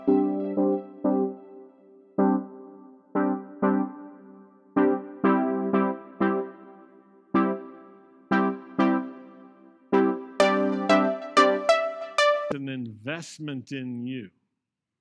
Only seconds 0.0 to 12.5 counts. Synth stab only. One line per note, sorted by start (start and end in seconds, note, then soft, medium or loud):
0.07 0.53 G3 medium
0.07 0.53 C4 medium
0.07 0.53 D4 medium
0.07 0.53 G4 loud
0.57 0.74 G3 medium
0.57 0.74 C4 medium
0.57 0.74 D4 medium
0.57 0.74 G4 medium
1.04 1.23 G3 medium
1.04 1.23 C4 medium
1.04 1.23 D4 medium
1.04 1.24 G4 medium
2.18 2.35 G3 medium
2.18 2.35 C4 medium
2.18 2.36 D4 medium
2.18 2.36 G4 medium
3.15 3.32 G3 medium
3.15 3.32 C4 medium
3.15 3.32 D4 medium
3.15 3.32 G4 medium
3.62 3.81 G3 medium
3.62 3.81 C4 medium
3.62 3.82 D4 medium
3.62 3.82 G4 medium
4.76 4.93 G3 medium
4.76 4.94 C4 medium
4.76 4.94 D4 medium
4.76 4.94 G4 medium
5.24 5.69 G3 medium
5.24 5.69 C4 medium
5.24 5.69 E4 medium
5.24 5.69 G4 loud
5.73 5.90 G3 medium
5.73 5.90 C4 medium
5.73 5.90 E4 medium
5.73 5.91 G4 medium
6.21 6.39 G3 medium
6.21 6.40 C4 medium
6.21 6.40 E4 medium
6.21 6.40 G4 medium
7.34 7.52 G3 medium
7.34 7.52 C4 medium
7.34 7.52 E4 medium
7.34 7.52 G4 medium
8.31 8.48 G3 medium
8.31 8.48 C4 medium
8.31 8.48 E4 medium
8.31 8.49 G4 medium
8.78 8.97 G3 medium
8.78 8.98 C4 medium
8.78 8.98 E4 medium
8.78 8.98 G4 medium
9.92 10.10 G3 medium
9.92 10.10 C4 medium
9.92 10.10 E4 medium
9.92 10.10 G4 medium
10.40 10.85 G3 medium
10.40 10.85 C4 medium
10.40 10.85 D4 medium
10.40 10.85 G4 loud
10.89 11.06 G3 medium
10.89 11.07 C4 medium
10.89 11.07 D4 medium
10.89 11.07 G4 medium
11.37 11.56 G3 medium
11.37 11.56 C4 medium
11.37 11.56 D4 medium
11.37 11.56 G4 medium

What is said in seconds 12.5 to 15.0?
and investment in you